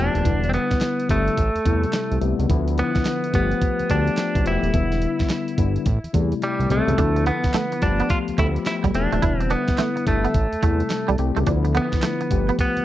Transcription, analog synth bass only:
0.15 D#1
0.25 E1
1.09 G1
1.38 A1
1.56 E2
1.66 E2
2.12 C2
2.22 C2
2.39 C#2
2.50 D2
3.34 G1
3.79 D2
3.90 D2
4.35 B1
4.45 E1
4.63 D#1
4.74 E1
5.58 G1
5.86 A1
6.04 E2
6.14 E2
6.60 C2
6.70 C2
6.88 C#2
6.98 D2
7.82 G1
8.28 D2
8.38 D2
8.84 B1
8.95 E1
9.12 D#1
9.22 E1
10.07 G1
10.34 A1
10.53 E2
10.63 E2
11.09 C2
11.19 C2
11.37 C#2
11.47 D2
12.31 G1
12.77 D2

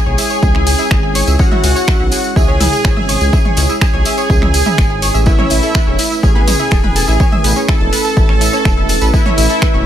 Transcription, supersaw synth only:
Already playing: G#4
1.40 F#4
2.36 G#4
3.81 G#4
5.26 E4
6.23 G#4
7.68 A4
9.14 E4

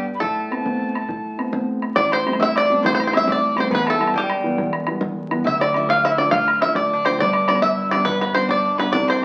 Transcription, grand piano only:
Already playing: G2
0.21 A2
0.51 A3 B3 C4
0.65 A3 B3 C4
1.09 A2
1.38 A3 B3 C4
1.52 A3 B3 C4
1.97 A1 A2
2.26 G3 A3 C4
2.70 G3 A3 C4
2.83 A1 A2
3.13 G3 A3 C4
3.56 G3 A3 C4
3.70 E1 E2
3.98 E3 G3 B3
4.43 E3 G3 B3
4.58 E1 E2
4.87 E3 G3 B3
5.30 E3 G3 B3
5.44 D1 D2
5.74 F3 A3 D4
6.17 F3 A3 D4
6.31 D1 D2
6.61 F3 A3 D4
7.05 F3 A3 D4
7.20 G1 G2
7.50 G3 B3 D4
7.93 G3 B3 D4
8.06 G1 G2
8.35 G3 B3 D4
8.79 G3 B3 D4
8.94 C2 C3

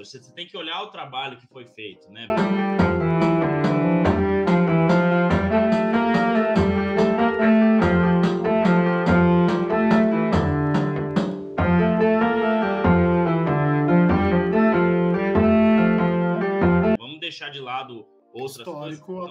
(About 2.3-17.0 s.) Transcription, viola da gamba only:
2.38 G3
2.79 F3
3.02 E3
3.42 D3
3.63 E3
4.03 G3
4.11 A3
4.18 G3
4.46 F3
4.67 E3
4.88 F3
5.30 G3
5.50 A3
5.57 G3
5.64 A3
5.93 A#3
6.35 A3
6.55 G3
7.19 A#3
7.41 A3
7.82 F3
8.44 A3
8.65 F3
9.08 F3
9.70 A3
10.13 E3
10.33 D3
11.58 F3
12.00 A3
12.21 A#3
12.84 F3
13.26 E3
13.47 D3
13.89 F3
14.09 G3
14.32 F3
14.52 A3
14.73 F3
15.15 G3
15.35 A3
15.99 F3
16.41 G3
16.62 F3
16.82 A3

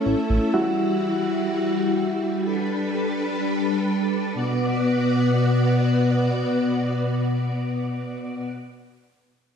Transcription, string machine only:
Already playing: A3 C#4 E4
0.54 E3 G3 F#4
2.44 G3 D4 A4 B4
4.35 B2 B3 F#4 D5

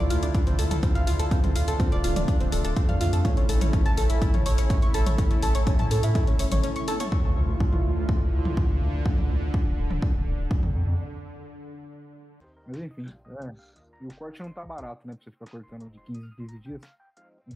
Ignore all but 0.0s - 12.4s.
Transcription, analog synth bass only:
0.10 D2
0.22 D2
0.47 D2
0.59 D2
0.71 D2
0.95 D2
1.07 D2
1.19 D2
1.43 D2
1.55 D2
1.68 D2
1.92 D1
2.04 D1
2.16 D1
2.40 D1
2.52 D1
2.65 D1
2.89 F2
3.01 F2
3.13 F2
3.37 A1
3.49 A1
3.61 A1
3.85 A1
3.97 A1
4.10 A1
4.34 A1
4.46 A1
4.58 A1
4.82 A1
4.94 A1
5.06 A1
5.31 A1
5.43 A1
5.55 A1
5.79 A2
5.91 A2
6.03 A2
6.28 A1
6.39 G1
6.52 A1
7.24 D2
7.36 D2
7.48 D2
7.73 D2
7.84 D2
7.97 D2
8.21 D2
8.33 D2
8.45 D2
8.69 D2
8.81 D2
8.94 D2
9.18 D2
9.30 D2
9.42 D2
9.66 D1
9.78 D1
9.90 D1
10.15 D1
10.26 D1
10.39 D1
10.63 F2
10.75 F2
10.87 F2

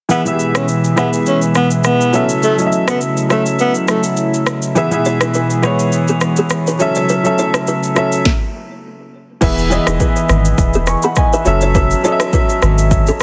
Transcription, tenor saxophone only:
0.10 B3
0.56 C#4
0.98 B3
1.27 C#4
1.56 B3
1.85 B3
2.43 A3
2.89 B3
3.31 A3
3.60 B3
3.90 A3

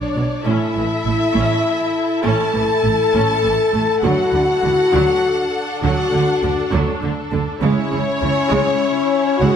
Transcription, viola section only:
Already playing: D4
0.17 F#3
0.46 C#4 E4
0.76 E3
1.06 A3
1.35 C#4
2.24 C#4
2.54 E3
2.85 A3
3.14 C#4
3.43 E3
3.73 A3
4.03 F#3
4.33 D3
4.63 D3
4.93 F#3 D4
5.83 F#3
6.13 D3
6.43 D3
6.72 F#3
7.02 D3
7.32 D3
7.61 G#3 E4
7.91 C#3
8.21 E3
8.51 G#3
9.42 G#3

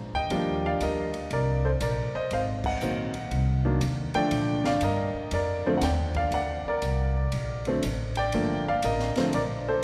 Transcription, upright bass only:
0.13 D2
0.30 D#2
0.81 D2
1.31 C2
1.81 A#1
2.14 muted upright bass stroke
2.31 G#1
2.81 A#1
3.31 C2
3.81 D#2
4.15 muted upright bass stroke
4.32 A#2
4.82 G2
5.14 muted upright bass stroke
5.32 F2
5.82 D#2
6.31 D2
6.65 muted upright bass stroke
6.82 C2
7.33 A#1
7.84 A1
8.34 G1
8.84 A1
9.16 muted upright bass stroke
9.33 A#1

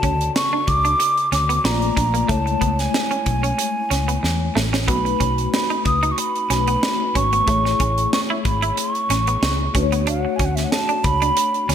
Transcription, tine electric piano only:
Already playing: C#3 F#4 A4 D5
1.64 A3 A#3 F4 D5
2.28 G#3 A3 E4 C#5
4.87 A3 C#4 F#4 B4
4.95 D#4
6.50 A3 D#4 F#4 B4
7.46 A3 E4 G#4 C#5
9.74 A3 D4 F#4 B4
9.83 C#5

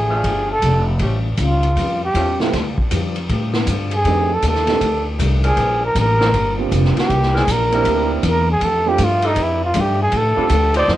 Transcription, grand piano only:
2.41 A3 C4 E4 F4 G4
4.06 A3 C4 D4 D#4 G4
4.68 A3 C4 D4 D#4 G4
6.58 A#3 C4 D4 F4 G4
7.72 A#3 C4 D4 E4 G4
8.86 A3 C4 D4 F4 G4
10.36 A3 C4 D4 F4 G4

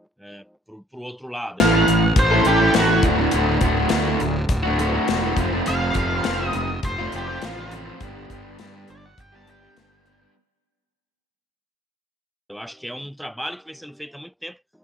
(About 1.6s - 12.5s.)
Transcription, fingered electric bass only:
1.60 A1
1.88 A1
2.16 A1
2.46 A1
2.75 A1
3.03 D1
3.33 D1
3.61 D1
3.92 D2
4.21 D1
4.50 D1
5.09 E1
5.37 F1
5.68 F1
5.95 F1
6.26 F1
6.55 F1
6.83 F1
7.13 F1
7.43 A1
8.01 G1
8.30 G1
8.60 G2
8.90 G1
9.18 G1
9.77 G1

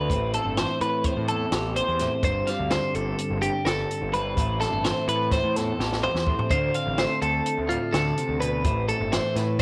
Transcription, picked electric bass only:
Already playing: D2
0.10 A1
0.45 G1
0.81 A2
1.17 A2
1.52 A1
1.88 E2
2.23 G1
2.59 D2
2.95 G1
3.30 G1
3.66 G1
4.02 G1
4.37 A1
4.72 G1
5.08 A2
5.44 A2
5.79 A1
6.15 E2
6.50 D2
6.87 A1
7.22 D2
7.58 D2
7.93 D2
8.29 D2
8.64 A1
9.00 G1
9.36 A2

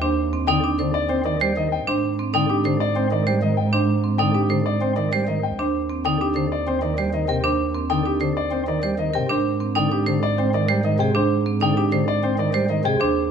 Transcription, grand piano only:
0.01 C5
0.47 G5
0.94 D5
1.09 C5
1.26 D5
1.57 D#5
1.72 G5
1.88 C5
2.35 G5
2.50 G4
2.80 D5
2.96 C5
3.12 D5
3.42 D#5
3.57 G5
3.73 C5
4.18 G5
4.34 G4
4.66 D5
4.82 C5
4.96 D5
5.28 D#5
5.43 G5
5.59 C5
6.05 G5
6.21 G4
6.52 D5
6.68 C5
6.82 D5
7.14 D#5
7.28 G5
7.44 C5
7.90 G5
8.06 G4
8.37 D5
8.52 C5
8.68 D5
8.99 D#5
9.15 G5
9.30 C5
9.76 G5
9.92 G4
10.23 D5
10.38 C5
10.54 D5
10.85 D#5
10.99 G5
11.16 C5
11.62 G5
11.78 G4
12.08 D5
12.24 C5
12.39 D5
12.70 D#5
12.85 G5
13.00 C5

